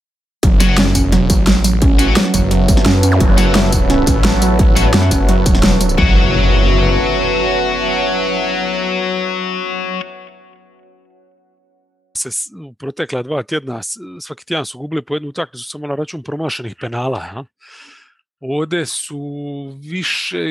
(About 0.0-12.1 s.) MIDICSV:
0, 0, Header, 1, 9, 480
1, 0, Start_track
1, 0, Key_signature, 3, "minor"
1, 0, Tempo, 346821
1, 595, Time_signature, 4, 2, 24, 8
1, 16814, End_track
2, 0, Start_track
2, 0, Title_t, "Ambient pad"
2, 0, Program_c, 0, 92
2, 597, Note_on_c, 0, 71, 86
2, 819, Note_on_c, 0, 76, 81
2, 879, Note_on_c, 0, 81, 86
2, 8259, Note_off_c, 0, 71, 0
2, 8276, Note_off_c, 0, 76, 0
2, 8276, Note_off_c, 0, 81, 0
2, 8276, Note_on_c, 0, 71, 82
2, 8346, Note_on_c, 0, 76, 87
2, 8419, Note_on_c, 0, 81, 85
2, 13166, Note_off_c, 0, 76, 0
2, 13167, Note_off_c, 0, 71, 0
2, 13167, Note_off_c, 0, 81, 0
2, 16814, End_track
3, 0, Start_track
3, 0, Title_t, "Ambient pad"
3, 0, Program_c, 1, 92
3, 594, Note_on_c, 1, 66, 79
3, 594, Note_on_c, 1, 78, 89
3, 595, Note_on_c, 1, 73, 71
3, 8219, Note_off_c, 1, 66, 0
3, 8219, Note_off_c, 1, 78, 0
3, 8220, Note_off_c, 1, 73, 0
3, 8273, Note_on_c, 1, 73, 69
3, 8274, Note_on_c, 1, 66, 77
3, 8274, Note_on_c, 1, 78, 83
3, 13166, Note_off_c, 1, 66, 0
3, 13166, Note_off_c, 1, 73, 0
3, 13166, Note_off_c, 1, 78, 0
3, 16814, End_track
4, 0, Start_track
4, 0, Title_t, "Distorted electric guitar"
4, 0, Program_c, 2, 30
4, 831, Note_on_c, 2, 78, 105
4, 837, Note_on_c, 2, 73, 82
4, 841, Note_on_c, 2, 66, 80
4, 937, Note_off_c, 2, 66, 0
4, 937, Note_off_c, 2, 73, 0
4, 937, Note_off_c, 2, 78, 0
4, 951, Note_on_c, 2, 78, 102
4, 958, Note_on_c, 2, 73, 79
4, 962, Note_on_c, 2, 66, 75
4, 1031, Note_off_c, 2, 66, 0
4, 1031, Note_off_c, 2, 73, 0
4, 1031, Note_off_c, 2, 78, 0
4, 2749, Note_on_c, 2, 78, 98
4, 2759, Note_on_c, 2, 73, 77
4, 2764, Note_on_c, 2, 66, 74
4, 2831, Note_off_c, 2, 66, 0
4, 2831, Note_off_c, 2, 73, 0
4, 2831, Note_off_c, 2, 78, 0
4, 2872, Note_on_c, 2, 78, 94
4, 2877, Note_on_c, 2, 73, 86
4, 2881, Note_on_c, 2, 66, 84
4, 2951, Note_off_c, 2, 66, 0
4, 2951, Note_off_c, 2, 73, 0
4, 2951, Note_off_c, 2, 78, 0
4, 4671, Note_on_c, 2, 78, 119
4, 4677, Note_on_c, 2, 73, 94
4, 4683, Note_on_c, 2, 66, 88
4, 4777, Note_off_c, 2, 66, 0
4, 4777, Note_off_c, 2, 73, 0
4, 4777, Note_off_c, 2, 78, 0
4, 4791, Note_on_c, 2, 78, 108
4, 4796, Note_on_c, 2, 73, 74
4, 4801, Note_on_c, 2, 66, 77
4, 4871, Note_off_c, 2, 66, 0
4, 4871, Note_off_c, 2, 73, 0
4, 4871, Note_off_c, 2, 78, 0
4, 6591, Note_on_c, 2, 78, 92
4, 6597, Note_on_c, 2, 73, 72
4, 6604, Note_on_c, 2, 66, 86
4, 6671, Note_off_c, 2, 66, 0
4, 6671, Note_off_c, 2, 73, 0
4, 6671, Note_off_c, 2, 78, 0
4, 8273, Note_on_c, 2, 66, 95
4, 8277, Note_on_c, 2, 73, 73
4, 8282, Note_on_c, 2, 78, 85
4, 13843, Note_off_c, 2, 66, 0
4, 13843, Note_off_c, 2, 73, 0
4, 13843, Note_off_c, 2, 78, 0
4, 16814, End_track
5, 0, Start_track
5, 0, Title_t, "Synth arpeggio sound"
5, 0, Program_c, 3, 84
5, 595, Note_on_c, 3, 54, 85
5, 718, Note_off_c, 3, 54, 0
5, 835, Note_on_c, 3, 54, 78
5, 909, Note_off_c, 3, 54, 0
5, 1075, Note_on_c, 3, 61, 77
5, 1198, Note_off_c, 3, 61, 0
5, 1315, Note_on_c, 3, 61, 76
5, 1389, Note_off_c, 3, 61, 0
5, 1555, Note_on_c, 3, 54, 98
5, 1740, Note_off_c, 3, 54, 0
5, 1795, Note_on_c, 3, 54, 103
5, 1980, Note_off_c, 3, 54, 0
5, 2034, Note_on_c, 3, 54, 80
5, 2158, Note_off_c, 3, 54, 0
5, 2275, Note_on_c, 3, 54, 80
5, 2349, Note_off_c, 3, 54, 0
5, 2514, Note_on_c, 3, 61, 86
5, 2638, Note_off_c, 3, 61, 0
5, 2755, Note_on_c, 3, 61, 78
5, 2829, Note_off_c, 3, 61, 0
5, 2995, Note_on_c, 3, 54, 102
5, 3180, Note_off_c, 3, 54, 0
5, 3234, Note_on_c, 3, 54, 108
5, 3420, Note_off_c, 3, 54, 0
5, 3474, Note_on_c, 3, 54, 86
5, 3598, Note_off_c, 3, 54, 0
5, 3715, Note_on_c, 3, 54, 84
5, 3789, Note_off_c, 3, 54, 0
5, 3955, Note_on_c, 3, 61, 78
5, 4078, Note_off_c, 3, 61, 0
5, 4195, Note_on_c, 3, 61, 81
5, 4269, Note_off_c, 3, 61, 0
5, 4434, Note_on_c, 3, 54, 107
5, 4620, Note_off_c, 3, 54, 0
5, 4675, Note_on_c, 3, 54, 104
5, 4860, Note_off_c, 3, 54, 0
5, 4915, Note_on_c, 3, 54, 84
5, 5038, Note_off_c, 3, 54, 0
5, 5155, Note_on_c, 3, 54, 75
5, 5229, Note_off_c, 3, 54, 0
5, 5395, Note_on_c, 3, 61, 87
5, 5519, Note_off_c, 3, 61, 0
5, 5636, Note_on_c, 3, 61, 81
5, 5709, Note_off_c, 3, 61, 0
5, 5876, Note_on_c, 3, 54, 104
5, 6061, Note_off_c, 3, 54, 0
5, 6116, Note_on_c, 3, 54, 109
5, 6301, Note_off_c, 3, 54, 0
5, 6356, Note_on_c, 3, 54, 90
5, 6479, Note_off_c, 3, 54, 0
5, 6596, Note_on_c, 3, 54, 81
5, 6669, Note_off_c, 3, 54, 0
5, 6836, Note_on_c, 3, 61, 82
5, 6959, Note_off_c, 3, 61, 0
5, 7076, Note_on_c, 3, 61, 83
5, 7149, Note_off_c, 3, 61, 0
5, 7316, Note_on_c, 3, 54, 105
5, 7500, Note_off_c, 3, 54, 0
5, 7555, Note_on_c, 3, 54, 105
5, 7740, Note_off_c, 3, 54, 0
5, 7795, Note_on_c, 3, 54, 81
5, 7919, Note_off_c, 3, 54, 0
5, 8036, Note_on_c, 3, 54, 81
5, 8109, Note_off_c, 3, 54, 0
5, 8275, Note_on_c, 3, 54, 100
5, 8498, Note_off_c, 3, 54, 0
5, 16814, End_track
6, 0, Start_track
6, 0, Title_t, "Detuned saw bass"
6, 0, Program_c, 4, 39
6, 595, Note_on_c, 4, 30, 88
6, 1426, Note_off_c, 4, 30, 0
6, 1426, Note_on_c, 4, 29, 88
6, 1776, Note_off_c, 4, 29, 0
6, 1795, Note_on_c, 4, 33, 96
6, 2976, Note_off_c, 4, 33, 0
6, 3236, Note_on_c, 4, 30, 104
6, 3696, Note_off_c, 4, 30, 0
6, 3715, Note_on_c, 4, 31, 98
6, 3936, Note_off_c, 4, 31, 0
6, 3955, Note_on_c, 4, 42, 98
6, 4416, Note_off_c, 4, 42, 0
6, 4436, Note_on_c, 4, 30, 90
6, 5616, Note_off_c, 4, 30, 0
6, 5636, Note_on_c, 4, 33, 97
6, 6816, Note_off_c, 4, 33, 0
6, 6835, Note_on_c, 4, 42, 96
6, 7056, Note_off_c, 4, 42, 0
6, 7075, Note_on_c, 4, 30, 97
6, 7776, Note_off_c, 4, 30, 0
6, 7795, Note_on_c, 4, 28, 97
6, 8256, Note_off_c, 4, 28, 0
6, 8275, Note_on_c, 4, 30, 90
6, 9660, Note_off_c, 4, 30, 0
6, 16814, End_track
7, 0, Start_track
7, 0, Title_t, "Impact"
7, 0, Program_c, 5, 103
7, 8275, Note_on_c, 5, 60, 72
7, 13898, Note_off_c, 5, 60, 0
7, 16814, End_track
8, 0, Start_track
8, 0, Title_t, "Zap"
8, 0, Program_c, 6, 103
8, 4315, Note_on_c, 6, 60, 65
8, 4435, Note_off_c, 6, 60, 0
8, 16814, End_track
9, 0, Start_track
9, 0, Title_t, "Drums"
9, 595, Note_on_c, 9, 36, 125
9, 595, Note_on_c, 9, 42, 86
9, 733, Note_off_c, 9, 36, 0
9, 734, Note_off_c, 9, 42, 0
9, 835, Note_on_c, 9, 40, 58
9, 835, Note_on_c, 9, 42, 97
9, 835, Note_on_c, 9, 54, 63
9, 974, Note_off_c, 9, 40, 0
9, 974, Note_off_c, 9, 42, 0
9, 974, Note_off_c, 9, 54, 0
9, 1075, Note_on_c, 9, 38, 122
9, 1075, Note_on_c, 9, 42, 81
9, 1213, Note_off_c, 9, 38, 0
9, 1213, Note_off_c, 9, 42, 0
9, 1315, Note_on_c, 9, 36, 62
9, 1315, Note_on_c, 9, 42, 99
9, 1315, Note_on_c, 9, 54, 62
9, 1454, Note_off_c, 9, 36, 0
9, 1454, Note_off_c, 9, 42, 0
9, 1454, Note_off_c, 9, 54, 0
9, 1555, Note_on_c, 9, 40, 49
9, 1555, Note_on_c, 9, 42, 82
9, 1694, Note_off_c, 9, 40, 0
9, 1694, Note_off_c, 9, 42, 0
9, 1795, Note_on_c, 9, 36, 106
9, 1795, Note_on_c, 9, 42, 98
9, 1795, Note_on_c, 9, 54, 60
9, 1934, Note_off_c, 9, 36, 0
9, 1934, Note_off_c, 9, 42, 0
9, 1934, Note_off_c, 9, 54, 0
9, 2036, Note_on_c, 9, 38, 111
9, 2036, Note_on_c, 9, 42, 79
9, 2174, Note_off_c, 9, 38, 0
9, 2174, Note_off_c, 9, 42, 0
9, 2275, Note_on_c, 9, 42, 96
9, 2275, Note_on_c, 9, 54, 59
9, 2414, Note_off_c, 9, 42, 0
9, 2414, Note_off_c, 9, 54, 0
9, 2515, Note_on_c, 9, 36, 123
9, 2515, Note_on_c, 9, 42, 84
9, 2654, Note_off_c, 9, 36, 0
9, 2654, Note_off_c, 9, 42, 0
9, 2755, Note_on_c, 9, 42, 93
9, 2755, Note_on_c, 9, 54, 58
9, 2894, Note_off_c, 9, 42, 0
9, 2894, Note_off_c, 9, 54, 0
9, 2996, Note_on_c, 9, 38, 121
9, 2996, Note_on_c, 9, 42, 77
9, 3116, Note_on_c, 9, 40, 36
9, 3134, Note_off_c, 9, 38, 0
9, 3134, Note_off_c, 9, 42, 0
9, 3235, Note_on_c, 9, 36, 65
9, 3236, Note_on_c, 9, 42, 92
9, 3236, Note_on_c, 9, 54, 62
9, 3254, Note_off_c, 9, 40, 0
9, 3373, Note_off_c, 9, 36, 0
9, 3374, Note_off_c, 9, 42, 0
9, 3374, Note_off_c, 9, 54, 0
9, 3475, Note_on_c, 9, 42, 80
9, 3614, Note_off_c, 9, 42, 0
9, 3715, Note_on_c, 9, 36, 115
9, 3715, Note_on_c, 9, 42, 96
9, 3715, Note_on_c, 9, 54, 59
9, 3835, Note_on_c, 9, 40, 61
9, 3853, Note_off_c, 9, 42, 0
9, 3853, Note_off_c, 9, 54, 0
9, 3854, Note_off_c, 9, 36, 0
9, 3955, Note_on_c, 9, 38, 118
9, 3955, Note_on_c, 9, 42, 78
9, 3974, Note_off_c, 9, 40, 0
9, 4093, Note_off_c, 9, 38, 0
9, 4093, Note_off_c, 9, 42, 0
9, 4195, Note_on_c, 9, 42, 102
9, 4195, Note_on_c, 9, 54, 58
9, 4333, Note_off_c, 9, 42, 0
9, 4333, Note_off_c, 9, 54, 0
9, 4435, Note_on_c, 9, 36, 127
9, 4435, Note_on_c, 9, 42, 84
9, 4573, Note_off_c, 9, 42, 0
9, 4574, Note_off_c, 9, 36, 0
9, 4675, Note_on_c, 9, 40, 58
9, 4675, Note_on_c, 9, 42, 94
9, 4675, Note_on_c, 9, 54, 58
9, 4813, Note_off_c, 9, 40, 0
9, 4813, Note_off_c, 9, 42, 0
9, 4813, Note_off_c, 9, 54, 0
9, 4915, Note_on_c, 9, 38, 122
9, 4915, Note_on_c, 9, 42, 77
9, 5054, Note_off_c, 9, 38, 0
9, 5054, Note_off_c, 9, 42, 0
9, 5155, Note_on_c, 9, 36, 68
9, 5155, Note_on_c, 9, 42, 88
9, 5155, Note_on_c, 9, 54, 60
9, 5293, Note_off_c, 9, 42, 0
9, 5293, Note_off_c, 9, 54, 0
9, 5294, Note_off_c, 9, 36, 0
9, 5395, Note_on_c, 9, 40, 46
9, 5395, Note_on_c, 9, 42, 74
9, 5533, Note_off_c, 9, 40, 0
9, 5533, Note_off_c, 9, 42, 0
9, 5635, Note_on_c, 9, 36, 111
9, 5635, Note_on_c, 9, 42, 94
9, 5635, Note_on_c, 9, 54, 59
9, 5773, Note_off_c, 9, 42, 0
9, 5773, Note_off_c, 9, 54, 0
9, 5774, Note_off_c, 9, 36, 0
9, 5875, Note_on_c, 9, 38, 125
9, 5875, Note_on_c, 9, 42, 73
9, 6014, Note_off_c, 9, 38, 0
9, 6014, Note_off_c, 9, 42, 0
9, 6115, Note_on_c, 9, 42, 90
9, 6115, Note_on_c, 9, 54, 57
9, 6253, Note_off_c, 9, 42, 0
9, 6253, Note_off_c, 9, 54, 0
9, 6355, Note_on_c, 9, 36, 123
9, 6355, Note_on_c, 9, 42, 85
9, 6493, Note_off_c, 9, 42, 0
9, 6494, Note_off_c, 9, 36, 0
9, 6595, Note_on_c, 9, 42, 87
9, 6595, Note_on_c, 9, 54, 57
9, 6734, Note_off_c, 9, 42, 0
9, 6734, Note_off_c, 9, 54, 0
9, 6835, Note_on_c, 9, 38, 120
9, 6835, Note_on_c, 9, 42, 75
9, 6956, Note_on_c, 9, 40, 33
9, 6974, Note_off_c, 9, 38, 0
9, 6974, Note_off_c, 9, 42, 0
9, 7075, Note_on_c, 9, 36, 67
9, 7076, Note_on_c, 9, 42, 90
9, 7076, Note_on_c, 9, 54, 58
9, 7094, Note_off_c, 9, 40, 0
9, 7214, Note_off_c, 9, 36, 0
9, 7214, Note_off_c, 9, 42, 0
9, 7214, Note_off_c, 9, 54, 0
9, 7316, Note_on_c, 9, 42, 78
9, 7454, Note_off_c, 9, 42, 0
9, 7555, Note_on_c, 9, 36, 114
9, 7556, Note_on_c, 9, 42, 92
9, 7556, Note_on_c, 9, 54, 59
9, 7676, Note_on_c, 9, 40, 60
9, 7694, Note_off_c, 9, 36, 0
9, 7694, Note_off_c, 9, 42, 0
9, 7694, Note_off_c, 9, 54, 0
9, 7796, Note_on_c, 9, 38, 122
9, 7796, Note_on_c, 9, 42, 73
9, 7815, Note_off_c, 9, 40, 0
9, 7934, Note_off_c, 9, 38, 0
9, 7934, Note_off_c, 9, 42, 0
9, 8036, Note_on_c, 9, 42, 93
9, 8036, Note_on_c, 9, 54, 58
9, 8156, Note_off_c, 9, 54, 0
9, 8156, Note_on_c, 9, 54, 27
9, 8174, Note_off_c, 9, 42, 0
9, 8275, Note_on_c, 9, 36, 118
9, 8294, Note_off_c, 9, 54, 0
9, 8414, Note_off_c, 9, 36, 0
9, 16814, End_track
0, 0, End_of_file